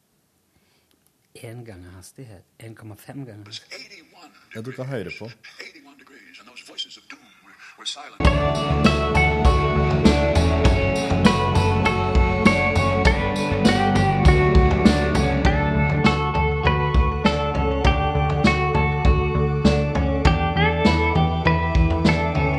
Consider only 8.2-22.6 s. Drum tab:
TB |x-x-x-x-x---x-x-|x-x-x-x-x---x-x-|x-x-x-x-x---x-x-|----------------|
SD |----o-------o---|----o-------o---|----o-------o---|----o-------o---|
FT |o-----o-o--o--o-|o--o--o-o-----o-|o-----o-o--o--o-|o--o--o-o-----o-|
BD |o-------o-------|o---------o-----|o-------o-o-----|o---------o-----|

TB |----------------|----------------|
SD |----o-------o---|----o-------o---|
FT |o--o--o-o-----o-|o-----o-o--o--o-|
BD |o-------o-------|o---------o-----|